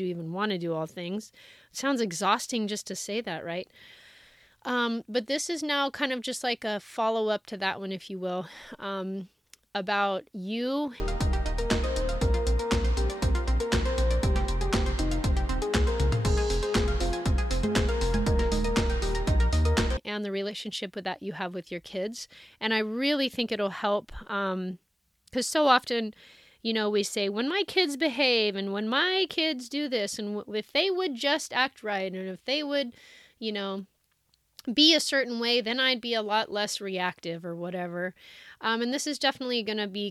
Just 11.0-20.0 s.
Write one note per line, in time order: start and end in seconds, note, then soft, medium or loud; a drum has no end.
11.00 11.16 D#1 medium
11.00 11.15 G4 medium
11.08 11.17 F5 medium
11.08 closed hi-hat soft
11.20 11.41 D#1 medium
11.20 11.29 D#4 medium
11.20 kick loud
11.20 closed hi-hat medium
11.33 11.42 G4 loud
11.33 closed hi-hat soft
11.46 11.66 D#1 medium
11.46 11.58 D#4 loud
11.46 closed hi-hat soft
11.58 11.70 A#4 medium
11.58 11.79 A#4 medium
11.58 closed hi-hat soft
11.71 11.81 D#1 medium
11.71 11.76 D#4 medium
11.71 kick loud
11.71 snare loud
11.71 clap medium
11.71 closed hi-hat medium
11.83 12.14 C5 medium
11.83 11.96 D#5 medium
11.83 closed hi-hat soft
11.96 12.17 D#1 medium
11.96 12.05 D#4 medium
11.96 closed hi-hat medium
12.09 12.14 F5 medium
12.09 closed hi-hat soft
12.21 12.32 A#1 medium
12.21 12.30 C4 medium
12.21 12.52 A#4 loud
12.21 kick loud
12.21 closed hi-hat medium
12.34 12.43 F4 loud
12.34 closed hi-hat soft
12.47 12.57 A#1 loud
12.47 12.55 C4 medium
12.47 closed hi-hat medium
12.59 12.89 A#4 loud
12.59 12.71 A#4 medium
12.59 closed hi-hat soft
12.72 12.92 A#1 loud
12.72 12.77 C4 medium
12.72 kick loud
12.72 snare loud
12.72 clap loud
12.72 closed hi-hat medium
12.84 12.96 C5 medium
12.84 closed hi-hat soft
12.97 13.07 A#1 medium
12.97 13.06 C4 medium
12.97 13.17 G4 medium
12.97 closed hi-hat medium
13.10 13.18 D5 medium
13.10 closed hi-hat soft
13.22 13.33 A#1 medium
13.22 13.31 C4 medium
13.22 kick loud
13.22 closed hi-hat medium
13.35 13.43 F4 loud
13.35 closed hi-hat soft
13.47 13.58 A#1 medium
13.47 13.59 C4 loud
13.47 closed hi-hat soft
13.60 13.72 A#4 medium
13.60 13.80 A#4 loud
13.60 closed hi-hat soft
13.73 13.83 A#1 medium
13.73 13.78 C4 medium
13.73 kick loud
13.73 snare loud
13.73 clap loud
13.73 closed hi-hat medium
13.85 13.97 C5 medium
13.85 14.16 C5 medium
13.85 closed hi-hat soft
13.98 14.19 A#1 loud
13.98 14.07 C4 medium
13.98 closed hi-hat medium
14.10 14.16 D5 medium
14.10 closed hi-hat soft
14.23 14.44 F1 medium
14.23 14.32 C4 medium
14.23 14.53 G4 loud
14.23 kick loud
14.23 closed hi-hat medium
14.36 14.44 G4 loud
14.36 snare soft
14.36 closed hi-hat soft
14.48 14.69 F1 medium
14.48 14.57 C4 medium
14.48 closed hi-hat medium
14.61 14.91 G4 loud
14.61 14.73 G#4 medium
14.61 closed hi-hat soft
14.74 14.94 F1 medium
14.74 14.79 C4 medium
14.74 kick loud
14.74 snare loud
14.74 clap loud
14.74 closed hi-hat loud
14.86 14.98 C5 medium
14.86 closed hi-hat soft
14.99 15.19 F1 medium
14.99 15.07 C4 medium
14.99 15.19 D#4 medium
14.99 closed hi-hat medium
15.11 15.20 F5 medium
15.11 closed hi-hat soft
15.24 15.45 F1 medium
15.24 15.33 C4 medium
15.24 kick loud
15.24 closed hi-hat loud
15.36 15.45 G4 loud
15.36 closed hi-hat soft
15.49 15.59 D#1 loud
15.49 15.61 C4 loud
15.49 closed hi-hat soft
15.62 15.82 G#4 medium
15.62 15.74 G#4 medium
15.62 closed hi-hat soft
15.74 15.85 C2 medium
15.74 15.80 C4 medium
15.74 kick loud
15.74 snare loud
15.74 clap loud
15.74 closed hi-hat medium
15.87 16.17 A#4 medium
15.87 15.99 C5 medium
15.87 closed hi-hat soft
16.00 16.10 C2 loud
16.00 16.08 C4 medium
16.00 closed hi-hat medium
16.00 high tom medium
16.12 16.17 F5 medium
16.12 closed hi-hat soft
16.12 mid tom medium
16.25 16.35 F1 loud
16.25 16.33 C4 medium
16.25 16.55 G#4 loud
16.25 kick loud
16.25 closed hi-hat medium
16.25 crash loud
16.37 16.46 G#4 loud
16.37 closed hi-hat soft
16.50 16.60 F1 loud
16.50 16.59 C4 medium
16.50 open hi-hat loud
16.63 16.93 G#4 loud
16.63 16.75 C5 medium
16.63 closed hi-hat soft
16.75 16.96 F1 loud
16.75 16.80 C4 medium
16.75 kick loud
16.75 snare loud
16.75 clap loud
16.75 closed hi-hat loud
16.88 17.00 F5 medium
16.88 closed hi-hat soft
17.00 17.11 F1 medium
17.00 17.09 C4 medium
17.00 17.21 F4 medium
17.00 open hi-hat loud
17.13 17.22 G#5 medium
17.13 closed hi-hat soft
17.26 17.36 F1 medium
17.26 17.34 C4 medium
17.26 kick loud
17.26 closed hi-hat loud
17.38 17.47 G#4 loud
17.38 closed hi-hat soft
17.51 17.61 F1 loud
17.51 17.63 C4 loud
17.51 open hi-hat loud
17.63 17.84 G#4 medium
17.63 17.75 C5 medium
17.63 closed hi-hat soft
17.63 high conga medium
17.76 17.86 F1 medium
17.76 17.81 C4 medium
17.76 kick loud
17.76 snare loud
17.76 clap loud
17.76 closed hi-hat loud
17.89 18.19 A#4 loud
17.89 18.01 F5 medium
17.89 closed hi-hat soft
18.01 18.22 F1 loud
18.01 18.10 C4 medium
18.01 open hi-hat medium
18.14 18.19 G#5 medium
18.14 closed hi-hat soft
18.14 high conga medium
18.26 18.47 D#1 medium
18.26 18.35 D#4 medium
18.26 18.57 A#4 loud
18.26 kick loud
18.26 closed hi-hat medium
18.39 18.48 A#4 loud
18.39 snare soft
18.39 closed hi-hat soft
18.52 18.72 D#1 medium
18.52 18.60 D#4 medium
18.52 open hi-hat loud
18.52 high conga medium
18.64 18.95 A#4 loud
18.64 18.76 D#5 medium
18.64 closed hi-hat soft
18.77 18.98 D#1 medium
18.77 18.82 D#4 medium
18.77 kick loud
18.77 snare loud
18.77 clap loud
18.77 closed hi-hat medium
18.90 19.02 G5 medium
18.90 closed hi-hat soft
19.02 19.23 D#1 medium
19.02 19.11 D#4 medium
19.02 19.22 G4 medium
19.02 open hi-hat medium
19.15 19.23 A#5 medium
19.15 closed hi-hat soft
19.27 19.48 A#1 medium
19.27 19.36 D#4 medium
19.27 kick loud
19.27 closed hi-hat loud
19.40 19.49 A#4 loud
19.40 closed hi-hat soft
19.53 19.73 D#2 loud
19.53 19.65 D#4 loud
19.53 open hi-hat loud
19.65 19.85 A#4 medium
19.65 19.77 D#5 medium
19.65 closed hi-hat soft
19.78 19.88 D#1 medium
19.78 19.83 D#4 medium
19.78 kick loud
19.78 snare loud
19.78 clap loud
19.78 closed hi-hat medium
19.90 19.97 C5 loud
19.90 19.97 G5 medium
19.90 closed hi-hat soft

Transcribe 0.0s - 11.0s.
you even want to do all things? It sounds exhausting just to say that, right? Um, but this is now kind of just like a follow up to that one, if you will, um, about you